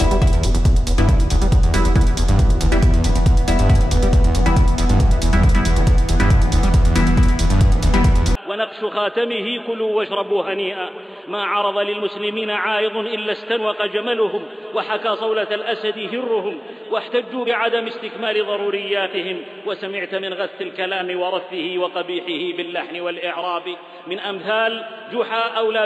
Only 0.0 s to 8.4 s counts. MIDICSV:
0, 0, Header, 1, 7, 480
1, 0, Start_track
1, 0, Key_signature, 1, "minor"
1, 0, Tempo, 434783
1, 720, Time_signature, 4, 2, 24, 8
1, 9223, End_track
2, 0, Start_track
2, 0, Title_t, "Synth stab"
2, 0, Program_c, 0, 62
2, 0, Note_on_c, 0, 55, 97
2, 0, Note_on_c, 0, 59, 91
2, 0, Note_on_c, 0, 64, 105
2, 204, Note_off_c, 0, 55, 0
2, 204, Note_off_c, 0, 59, 0
2, 205, Note_off_c, 0, 64, 0
2, 239, Note_on_c, 0, 55, 94
2, 239, Note_on_c, 0, 59, 88
2, 239, Note_on_c, 0, 64, 104
2, 372, Note_off_c, 0, 59, 0
2, 372, Note_off_c, 0, 64, 0
2, 373, Note_off_c, 0, 55, 0
2, 1083, Note_on_c, 0, 55, 90
2, 1083, Note_on_c, 0, 59, 79
2, 1083, Note_on_c, 0, 64, 100
2, 1290, Note_off_c, 0, 55, 0
2, 1290, Note_off_c, 0, 59, 0
2, 1290, Note_off_c, 0, 64, 0
2, 1919, Note_on_c, 0, 55, 97
2, 1919, Note_on_c, 0, 59, 91
2, 1919, Note_on_c, 0, 64, 106
2, 2124, Note_off_c, 0, 55, 0
2, 2124, Note_off_c, 0, 64, 0
2, 2125, Note_off_c, 0, 59, 0
2, 2159, Note_on_c, 0, 55, 93
2, 2159, Note_on_c, 0, 59, 82
2, 2159, Note_on_c, 0, 64, 99
2, 2292, Note_off_c, 0, 55, 0
2, 2292, Note_off_c, 0, 59, 0
2, 2293, Note_off_c, 0, 64, 0
2, 3003, Note_on_c, 0, 55, 88
2, 3003, Note_on_c, 0, 59, 81
2, 3003, Note_on_c, 0, 64, 97
2, 3210, Note_off_c, 0, 55, 0
2, 3210, Note_off_c, 0, 59, 0
2, 3210, Note_off_c, 0, 64, 0
2, 3839, Note_on_c, 0, 55, 95
2, 3839, Note_on_c, 0, 59, 88
2, 3840, Note_on_c, 0, 64, 108
2, 4044, Note_off_c, 0, 55, 0
2, 4045, Note_off_c, 0, 59, 0
2, 4045, Note_off_c, 0, 64, 0
2, 4079, Note_on_c, 0, 55, 93
2, 4079, Note_on_c, 0, 59, 84
2, 4079, Note_on_c, 0, 64, 104
2, 4212, Note_off_c, 0, 55, 0
2, 4212, Note_off_c, 0, 59, 0
2, 4212, Note_off_c, 0, 64, 0
2, 4923, Note_on_c, 0, 55, 88
2, 4923, Note_on_c, 0, 59, 82
2, 4923, Note_on_c, 0, 64, 98
2, 5129, Note_off_c, 0, 55, 0
2, 5129, Note_off_c, 0, 59, 0
2, 5130, Note_off_c, 0, 64, 0
2, 5884, Note_on_c, 0, 55, 75
2, 5884, Note_on_c, 0, 59, 73
2, 5884, Note_on_c, 0, 64, 85
2, 6086, Note_off_c, 0, 55, 0
2, 6086, Note_off_c, 0, 59, 0
2, 6086, Note_off_c, 0, 64, 0
2, 6123, Note_on_c, 0, 55, 101
2, 6123, Note_on_c, 0, 59, 90
2, 6123, Note_on_c, 0, 64, 107
2, 6249, Note_off_c, 0, 55, 0
2, 6249, Note_off_c, 0, 59, 0
2, 6249, Note_off_c, 0, 64, 0
2, 6843, Note_on_c, 0, 55, 86
2, 6843, Note_on_c, 0, 59, 83
2, 6843, Note_on_c, 0, 64, 96
2, 7049, Note_off_c, 0, 55, 0
2, 7049, Note_off_c, 0, 59, 0
2, 7050, Note_off_c, 0, 64, 0
2, 7679, Note_on_c, 0, 55, 96
2, 7679, Note_on_c, 0, 59, 86
2, 7679, Note_on_c, 0, 64, 103
2, 7884, Note_off_c, 0, 55, 0
2, 7884, Note_off_c, 0, 59, 0
2, 7884, Note_off_c, 0, 64, 0
2, 7919, Note_on_c, 0, 55, 93
2, 7919, Note_on_c, 0, 59, 89
2, 7919, Note_on_c, 0, 64, 99
2, 8052, Note_off_c, 0, 55, 0
2, 8052, Note_off_c, 0, 59, 0
2, 8053, Note_off_c, 0, 64, 0
2, 8762, Note_on_c, 0, 55, 92
2, 8762, Note_on_c, 0, 59, 81
2, 8762, Note_on_c, 0, 64, 96
2, 8969, Note_off_c, 0, 55, 0
2, 8969, Note_off_c, 0, 59, 0
2, 8969, Note_off_c, 0, 64, 0
2, 9223, End_track
3, 0, Start_track
3, 0, Title_t, "Synth drone"
3, 0, Program_c, 1, 95
3, 0, Note_on_c, 1, 52, 76
3, 0, Note_on_c, 1, 59, 78
3, 9223, Note_off_c, 1, 52, 0
3, 9223, Note_off_c, 1, 59, 0
3, 9223, End_track
4, 0, Start_track
4, 0, Title_t, "Acid bass"
4, 0, Program_c, 2, 38
4, 122, Note_on_c, 2, 55, 75
4, 187, Note_off_c, 2, 55, 0
4, 238, Note_on_c, 2, 40, 85
4, 341, Note_off_c, 2, 40, 0
4, 363, Note_on_c, 2, 40, 101
4, 478, Note_on_c, 2, 43, 108
4, 495, Note_off_c, 2, 40, 0
4, 547, Note_off_c, 2, 43, 0
4, 602, Note_on_c, 2, 40, 76
4, 641, Note_off_c, 2, 40, 0
4, 718, Note_on_c, 2, 40, 80
4, 821, Note_off_c, 2, 40, 0
4, 958, Note_on_c, 2, 40, 75
4, 1027, Note_off_c, 2, 40, 0
4, 1081, Note_on_c, 2, 43, 100
4, 1322, Note_on_c, 2, 38, 80
4, 1339, Note_off_c, 2, 43, 0
4, 1419, Note_off_c, 2, 38, 0
4, 1439, Note_on_c, 2, 38, 105
4, 1507, Note_off_c, 2, 38, 0
4, 1562, Note_on_c, 2, 55, 79
4, 1627, Note_off_c, 2, 55, 0
4, 1678, Note_on_c, 2, 40, 81
4, 1781, Note_off_c, 2, 40, 0
4, 1802, Note_on_c, 2, 40, 102
4, 1919, Note_on_c, 2, 43, 104
4, 1935, Note_off_c, 2, 40, 0
4, 1987, Note_off_c, 2, 43, 0
4, 2043, Note_on_c, 2, 40, 74
4, 2082, Note_off_c, 2, 40, 0
4, 2159, Note_on_c, 2, 40, 87
4, 2261, Note_off_c, 2, 40, 0
4, 2398, Note_on_c, 2, 40, 80
4, 2467, Note_off_c, 2, 40, 0
4, 2522, Note_on_c, 2, 43, 106
4, 2763, Note_on_c, 2, 38, 77
4, 2779, Note_off_c, 2, 43, 0
4, 2859, Note_off_c, 2, 38, 0
4, 2879, Note_on_c, 2, 38, 97
4, 2947, Note_off_c, 2, 38, 0
4, 3002, Note_on_c, 2, 55, 80
4, 3067, Note_off_c, 2, 55, 0
4, 3119, Note_on_c, 2, 40, 80
4, 3221, Note_off_c, 2, 40, 0
4, 3243, Note_on_c, 2, 40, 101
4, 3358, Note_on_c, 2, 43, 99
4, 3375, Note_off_c, 2, 40, 0
4, 3427, Note_off_c, 2, 43, 0
4, 3482, Note_on_c, 2, 40, 78
4, 3521, Note_off_c, 2, 40, 0
4, 3598, Note_on_c, 2, 40, 82
4, 3701, Note_off_c, 2, 40, 0
4, 3839, Note_on_c, 2, 40, 78
4, 3907, Note_off_c, 2, 40, 0
4, 3964, Note_on_c, 2, 43, 101
4, 4203, Note_on_c, 2, 38, 76
4, 4220, Note_off_c, 2, 43, 0
4, 4299, Note_off_c, 2, 38, 0
4, 4319, Note_on_c, 2, 38, 102
4, 4387, Note_off_c, 2, 38, 0
4, 4443, Note_on_c, 2, 55, 77
4, 4507, Note_off_c, 2, 55, 0
4, 4560, Note_on_c, 2, 40, 87
4, 4662, Note_off_c, 2, 40, 0
4, 4684, Note_on_c, 2, 40, 99
4, 4801, Note_on_c, 2, 43, 98
4, 4817, Note_off_c, 2, 40, 0
4, 4868, Note_off_c, 2, 43, 0
4, 4924, Note_on_c, 2, 40, 77
4, 4962, Note_off_c, 2, 40, 0
4, 5040, Note_on_c, 2, 40, 81
4, 5142, Note_off_c, 2, 40, 0
4, 5280, Note_on_c, 2, 40, 75
4, 5348, Note_off_c, 2, 40, 0
4, 5404, Note_on_c, 2, 43, 108
4, 5644, Note_on_c, 2, 38, 77
4, 5660, Note_off_c, 2, 43, 0
4, 5739, Note_off_c, 2, 38, 0
4, 5760, Note_on_c, 2, 40, 76
4, 5862, Note_off_c, 2, 40, 0
4, 5883, Note_on_c, 2, 40, 100
4, 6000, Note_on_c, 2, 45, 85
4, 6017, Note_off_c, 2, 40, 0
4, 6068, Note_off_c, 2, 45, 0
4, 6124, Note_on_c, 2, 40, 74
4, 6187, Note_off_c, 2, 40, 0
4, 6240, Note_on_c, 2, 40, 79
4, 6364, Note_on_c, 2, 52, 81
4, 6380, Note_off_c, 2, 40, 0
4, 6427, Note_off_c, 2, 52, 0
4, 6479, Note_on_c, 2, 40, 83
4, 6581, Note_off_c, 2, 40, 0
4, 6719, Note_on_c, 2, 40, 78
4, 6787, Note_off_c, 2, 40, 0
4, 6843, Note_on_c, 2, 43, 102
4, 7084, Note_on_c, 2, 38, 83
4, 7101, Note_off_c, 2, 43, 0
4, 7180, Note_off_c, 2, 38, 0
4, 7199, Note_on_c, 2, 38, 107
4, 7267, Note_off_c, 2, 38, 0
4, 7323, Note_on_c, 2, 55, 74
4, 7387, Note_off_c, 2, 55, 0
4, 7439, Note_on_c, 2, 40, 82
4, 7541, Note_off_c, 2, 40, 0
4, 7563, Note_on_c, 2, 40, 103
4, 7679, Note_on_c, 2, 43, 105
4, 7696, Note_off_c, 2, 40, 0
4, 7747, Note_off_c, 2, 43, 0
4, 7803, Note_on_c, 2, 40, 77
4, 7841, Note_off_c, 2, 40, 0
4, 7919, Note_on_c, 2, 40, 84
4, 8021, Note_off_c, 2, 40, 0
4, 8159, Note_on_c, 2, 40, 78
4, 8227, Note_off_c, 2, 40, 0
4, 8283, Note_on_c, 2, 43, 99
4, 8523, Note_on_c, 2, 38, 76
4, 8540, Note_off_c, 2, 43, 0
4, 8619, Note_off_c, 2, 38, 0
4, 8639, Note_on_c, 2, 38, 103
4, 8707, Note_off_c, 2, 38, 0
4, 8763, Note_on_c, 2, 55, 77
4, 8827, Note_off_c, 2, 55, 0
4, 8878, Note_on_c, 2, 40, 83
4, 8981, Note_off_c, 2, 40, 0
4, 9003, Note_on_c, 2, 40, 103
4, 9119, Note_on_c, 2, 43, 101
4, 9136, Note_off_c, 2, 40, 0
4, 9187, Note_off_c, 2, 43, 0
4, 9223, End_track
5, 0, Start_track
5, 0, Title_t, "Sub bass"
5, 0, Program_c, 3, 38
5, 0, Note_on_c, 3, 28, 101
5, 117, Note_off_c, 3, 28, 0
5, 124, Note_on_c, 3, 28, 82
5, 237, Note_off_c, 3, 28, 0
5, 480, Note_on_c, 3, 28, 106
5, 597, Note_off_c, 3, 28, 0
5, 604, Note_on_c, 3, 28, 84
5, 717, Note_off_c, 3, 28, 0
5, 960, Note_on_c, 3, 28, 96
5, 1077, Note_off_c, 3, 28, 0
5, 1083, Note_on_c, 3, 28, 82
5, 1197, Note_off_c, 3, 28, 0
5, 1440, Note_on_c, 3, 28, 103
5, 1557, Note_off_c, 3, 28, 0
5, 1564, Note_on_c, 3, 28, 84
5, 1677, Note_off_c, 3, 28, 0
5, 1920, Note_on_c, 3, 28, 97
5, 2037, Note_off_c, 3, 28, 0
5, 2043, Note_on_c, 3, 28, 83
5, 2157, Note_off_c, 3, 28, 0
5, 2400, Note_on_c, 3, 28, 98
5, 2517, Note_off_c, 3, 28, 0
5, 2524, Note_on_c, 3, 28, 81
5, 2637, Note_off_c, 3, 28, 0
5, 2879, Note_on_c, 3, 28, 93
5, 2997, Note_off_c, 3, 28, 0
5, 3004, Note_on_c, 3, 28, 81
5, 3117, Note_off_c, 3, 28, 0
5, 3359, Note_on_c, 3, 28, 98
5, 3477, Note_off_c, 3, 28, 0
5, 3483, Note_on_c, 3, 28, 82
5, 3597, Note_off_c, 3, 28, 0
5, 3839, Note_on_c, 3, 28, 96
5, 3957, Note_off_c, 3, 28, 0
5, 3964, Note_on_c, 3, 28, 84
5, 4077, Note_off_c, 3, 28, 0
5, 4320, Note_on_c, 3, 28, 104
5, 4437, Note_off_c, 3, 28, 0
5, 4444, Note_on_c, 3, 28, 82
5, 4557, Note_off_c, 3, 28, 0
5, 4799, Note_on_c, 3, 28, 98
5, 4916, Note_off_c, 3, 28, 0
5, 4923, Note_on_c, 3, 28, 80
5, 5037, Note_off_c, 3, 28, 0
5, 5279, Note_on_c, 3, 28, 101
5, 5397, Note_off_c, 3, 28, 0
5, 5403, Note_on_c, 3, 28, 82
5, 5517, Note_off_c, 3, 28, 0
5, 5760, Note_on_c, 3, 28, 102
5, 5877, Note_off_c, 3, 28, 0
5, 5884, Note_on_c, 3, 28, 80
5, 5997, Note_off_c, 3, 28, 0
5, 6240, Note_on_c, 3, 28, 99
5, 6357, Note_off_c, 3, 28, 0
5, 6364, Note_on_c, 3, 28, 86
5, 6477, Note_off_c, 3, 28, 0
5, 6720, Note_on_c, 3, 28, 97
5, 6837, Note_off_c, 3, 28, 0
5, 6843, Note_on_c, 3, 28, 82
5, 6957, Note_off_c, 3, 28, 0
5, 7200, Note_on_c, 3, 28, 106
5, 7317, Note_off_c, 3, 28, 0
5, 7323, Note_on_c, 3, 28, 88
5, 7437, Note_off_c, 3, 28, 0
5, 7679, Note_on_c, 3, 28, 106
5, 7796, Note_off_c, 3, 28, 0
5, 7803, Note_on_c, 3, 28, 82
5, 7917, Note_off_c, 3, 28, 0
5, 8159, Note_on_c, 3, 28, 104
5, 8277, Note_off_c, 3, 28, 0
5, 8283, Note_on_c, 3, 28, 80
5, 8397, Note_off_c, 3, 28, 0
5, 8639, Note_on_c, 3, 28, 91
5, 8756, Note_off_c, 3, 28, 0
5, 8763, Note_on_c, 3, 28, 83
5, 8877, Note_off_c, 3, 28, 0
5, 9119, Note_on_c, 3, 28, 101
5, 9223, Note_off_c, 3, 28, 0
5, 9223, End_track
6, 0, Start_track
6, 0, Title_t, "Impact"
6, 0, Program_c, 4, 103
6, 0, Note_on_c, 4, 60, 84
6, 719, Note_off_c, 4, 60, 0
6, 9223, End_track
7, 0, Start_track
7, 0, Title_t, "Drums"
7, 123, Note_on_c, 9, 42, 54
7, 233, Note_off_c, 9, 42, 0
7, 239, Note_on_c, 9, 36, 122
7, 239, Note_on_c, 9, 42, 54
7, 301, Note_off_c, 9, 42, 0
7, 301, Note_on_c, 9, 42, 68
7, 350, Note_off_c, 9, 36, 0
7, 363, Note_off_c, 9, 42, 0
7, 363, Note_on_c, 9, 42, 54
7, 473, Note_off_c, 9, 42, 0
7, 479, Note_on_c, 9, 46, 110
7, 590, Note_off_c, 9, 46, 0
7, 603, Note_on_c, 9, 42, 55
7, 714, Note_off_c, 9, 42, 0
7, 719, Note_on_c, 9, 36, 123
7, 719, Note_on_c, 9, 42, 89
7, 830, Note_off_c, 9, 36, 0
7, 830, Note_off_c, 9, 42, 0
7, 843, Note_on_c, 9, 42, 58
7, 954, Note_off_c, 9, 42, 0
7, 959, Note_on_c, 9, 46, 113
7, 1070, Note_off_c, 9, 46, 0
7, 1083, Note_on_c, 9, 42, 59
7, 1194, Note_off_c, 9, 42, 0
7, 1199, Note_on_c, 9, 36, 123
7, 1199, Note_on_c, 9, 42, 88
7, 1309, Note_off_c, 9, 36, 0
7, 1310, Note_off_c, 9, 42, 0
7, 1323, Note_on_c, 9, 42, 56
7, 1434, Note_off_c, 9, 42, 0
7, 1439, Note_on_c, 9, 46, 105
7, 1550, Note_off_c, 9, 46, 0
7, 1563, Note_on_c, 9, 42, 58
7, 1673, Note_off_c, 9, 42, 0
7, 1679, Note_on_c, 9, 36, 127
7, 1679, Note_on_c, 9, 42, 83
7, 1789, Note_off_c, 9, 36, 0
7, 1790, Note_off_c, 9, 42, 0
7, 1803, Note_on_c, 9, 42, 59
7, 1913, Note_off_c, 9, 42, 0
7, 1919, Note_on_c, 9, 46, 110
7, 2029, Note_off_c, 9, 46, 0
7, 2043, Note_on_c, 9, 42, 55
7, 2153, Note_off_c, 9, 42, 0
7, 2159, Note_on_c, 9, 36, 127
7, 2159, Note_on_c, 9, 42, 53
7, 2221, Note_off_c, 9, 42, 0
7, 2221, Note_on_c, 9, 42, 70
7, 2269, Note_off_c, 9, 36, 0
7, 2282, Note_off_c, 9, 42, 0
7, 2282, Note_on_c, 9, 42, 57
7, 2393, Note_off_c, 9, 42, 0
7, 2398, Note_on_c, 9, 46, 115
7, 2509, Note_off_c, 9, 46, 0
7, 2522, Note_on_c, 9, 42, 57
7, 2632, Note_off_c, 9, 42, 0
7, 2638, Note_on_c, 9, 42, 86
7, 2639, Note_on_c, 9, 36, 127
7, 2749, Note_off_c, 9, 36, 0
7, 2749, Note_off_c, 9, 42, 0
7, 2762, Note_on_c, 9, 42, 55
7, 2873, Note_off_c, 9, 42, 0
7, 2879, Note_on_c, 9, 46, 116
7, 2989, Note_off_c, 9, 46, 0
7, 3002, Note_on_c, 9, 42, 54
7, 3113, Note_off_c, 9, 42, 0
7, 3118, Note_on_c, 9, 42, 85
7, 3119, Note_on_c, 9, 36, 127
7, 3229, Note_off_c, 9, 36, 0
7, 3229, Note_off_c, 9, 42, 0
7, 3242, Note_on_c, 9, 42, 55
7, 3353, Note_off_c, 9, 42, 0
7, 3358, Note_on_c, 9, 46, 109
7, 3469, Note_off_c, 9, 46, 0
7, 3483, Note_on_c, 9, 42, 58
7, 3593, Note_off_c, 9, 42, 0
7, 3599, Note_on_c, 9, 36, 127
7, 3599, Note_on_c, 9, 42, 84
7, 3709, Note_off_c, 9, 36, 0
7, 3709, Note_off_c, 9, 42, 0
7, 3723, Note_on_c, 9, 42, 59
7, 3833, Note_off_c, 9, 42, 0
7, 3839, Note_on_c, 9, 46, 115
7, 3949, Note_off_c, 9, 46, 0
7, 3963, Note_on_c, 9, 42, 54
7, 4073, Note_off_c, 9, 42, 0
7, 4079, Note_on_c, 9, 36, 124
7, 4079, Note_on_c, 9, 42, 53
7, 4141, Note_off_c, 9, 42, 0
7, 4141, Note_on_c, 9, 42, 72
7, 4189, Note_off_c, 9, 36, 0
7, 4203, Note_off_c, 9, 42, 0
7, 4203, Note_on_c, 9, 42, 52
7, 4314, Note_off_c, 9, 42, 0
7, 4320, Note_on_c, 9, 46, 117
7, 4430, Note_off_c, 9, 46, 0
7, 4443, Note_on_c, 9, 42, 53
7, 4554, Note_off_c, 9, 42, 0
7, 4559, Note_on_c, 9, 36, 127
7, 4559, Note_on_c, 9, 42, 79
7, 4669, Note_off_c, 9, 36, 0
7, 4670, Note_off_c, 9, 42, 0
7, 4683, Note_on_c, 9, 42, 53
7, 4794, Note_off_c, 9, 42, 0
7, 4800, Note_on_c, 9, 46, 107
7, 4910, Note_off_c, 9, 46, 0
7, 4924, Note_on_c, 9, 42, 53
7, 5034, Note_off_c, 9, 42, 0
7, 5039, Note_on_c, 9, 36, 127
7, 5039, Note_on_c, 9, 42, 80
7, 5150, Note_off_c, 9, 36, 0
7, 5150, Note_off_c, 9, 42, 0
7, 5163, Note_on_c, 9, 42, 55
7, 5274, Note_off_c, 9, 42, 0
7, 5279, Note_on_c, 9, 46, 111
7, 5390, Note_off_c, 9, 46, 0
7, 5403, Note_on_c, 9, 42, 54
7, 5514, Note_off_c, 9, 42, 0
7, 5519, Note_on_c, 9, 36, 123
7, 5520, Note_on_c, 9, 42, 78
7, 5630, Note_off_c, 9, 36, 0
7, 5630, Note_off_c, 9, 42, 0
7, 5643, Note_on_c, 9, 42, 54
7, 5753, Note_off_c, 9, 42, 0
7, 5760, Note_on_c, 9, 46, 112
7, 5870, Note_off_c, 9, 46, 0
7, 5883, Note_on_c, 9, 42, 53
7, 5994, Note_off_c, 9, 42, 0
7, 5999, Note_on_c, 9, 36, 122
7, 6000, Note_on_c, 9, 42, 52
7, 6062, Note_off_c, 9, 42, 0
7, 6062, Note_on_c, 9, 42, 66
7, 6110, Note_off_c, 9, 36, 0
7, 6124, Note_off_c, 9, 42, 0
7, 6124, Note_on_c, 9, 42, 54
7, 6234, Note_off_c, 9, 42, 0
7, 6240, Note_on_c, 9, 46, 114
7, 6350, Note_off_c, 9, 46, 0
7, 6363, Note_on_c, 9, 42, 54
7, 6474, Note_off_c, 9, 42, 0
7, 6479, Note_on_c, 9, 36, 125
7, 6480, Note_on_c, 9, 42, 80
7, 6590, Note_off_c, 9, 36, 0
7, 6590, Note_off_c, 9, 42, 0
7, 6604, Note_on_c, 9, 42, 52
7, 6714, Note_off_c, 9, 42, 0
7, 6720, Note_on_c, 9, 46, 108
7, 6830, Note_off_c, 9, 46, 0
7, 6843, Note_on_c, 9, 42, 52
7, 6954, Note_off_c, 9, 42, 0
7, 6959, Note_on_c, 9, 36, 125
7, 6960, Note_on_c, 9, 42, 80
7, 7070, Note_off_c, 9, 36, 0
7, 7070, Note_off_c, 9, 42, 0
7, 7083, Note_on_c, 9, 42, 53
7, 7193, Note_off_c, 9, 42, 0
7, 7199, Note_on_c, 9, 46, 104
7, 7309, Note_off_c, 9, 46, 0
7, 7322, Note_on_c, 9, 42, 52
7, 7433, Note_off_c, 9, 42, 0
7, 7438, Note_on_c, 9, 42, 77
7, 7439, Note_on_c, 9, 36, 118
7, 7549, Note_off_c, 9, 36, 0
7, 7549, Note_off_c, 9, 42, 0
7, 7562, Note_on_c, 9, 42, 55
7, 7673, Note_off_c, 9, 42, 0
7, 7679, Note_on_c, 9, 46, 112
7, 7789, Note_off_c, 9, 46, 0
7, 7803, Note_on_c, 9, 42, 51
7, 7913, Note_off_c, 9, 42, 0
7, 7919, Note_on_c, 9, 36, 118
7, 7919, Note_on_c, 9, 42, 47
7, 7981, Note_off_c, 9, 42, 0
7, 7981, Note_on_c, 9, 42, 65
7, 8030, Note_off_c, 9, 36, 0
7, 8043, Note_off_c, 9, 42, 0
7, 8043, Note_on_c, 9, 42, 51
7, 8153, Note_off_c, 9, 42, 0
7, 8158, Note_on_c, 9, 46, 112
7, 8269, Note_off_c, 9, 46, 0
7, 8282, Note_on_c, 9, 42, 53
7, 8392, Note_off_c, 9, 42, 0
7, 8398, Note_on_c, 9, 42, 76
7, 8399, Note_on_c, 9, 36, 116
7, 8509, Note_off_c, 9, 42, 0
7, 8510, Note_off_c, 9, 36, 0
7, 8522, Note_on_c, 9, 42, 51
7, 8633, Note_off_c, 9, 42, 0
7, 8639, Note_on_c, 9, 46, 104
7, 8750, Note_off_c, 9, 46, 0
7, 8763, Note_on_c, 9, 42, 51
7, 8873, Note_off_c, 9, 42, 0
7, 8879, Note_on_c, 9, 36, 119
7, 8879, Note_on_c, 9, 42, 80
7, 8990, Note_off_c, 9, 36, 0
7, 8990, Note_off_c, 9, 42, 0
7, 9003, Note_on_c, 9, 42, 52
7, 9113, Note_off_c, 9, 42, 0
7, 9119, Note_on_c, 9, 46, 105
7, 9223, Note_off_c, 9, 46, 0
7, 9223, End_track
0, 0, End_of_file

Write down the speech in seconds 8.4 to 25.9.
ونقش خاتمه كلوا واشربوا هنيئا. ما عرض للمسلمين عائض إلا استنوق جملهم وحكى صولة الأسد هرهم واحتجوا بعدم استكمال ضرورياتهم. وسمعت من غث الكلام ورثه وقبيحه باللحن والإعراب من أمثال جحا اولى